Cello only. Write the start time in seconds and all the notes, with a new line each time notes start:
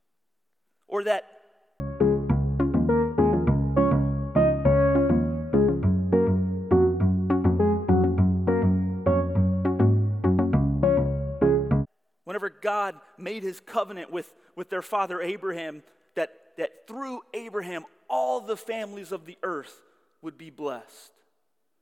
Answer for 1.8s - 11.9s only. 2.01 C#2
2.30 C#2
2.74 D#2
3.18 D#2
3.48 C#2
3.92 C#2
4.36 C#2
4.65 C#2
5.09 D#2
5.53 C#2
5.83 F#2
6.27 F#2
6.71 F2
7.01 F#2
7.45 F2
7.89 F2
8.18 F#2
8.62 F#2
9.06 F2
9.36 F#2
9.80 G#2
10.24 F#2
10.53 C#2
10.97 C#2
11.42 C#2
11.71 C#2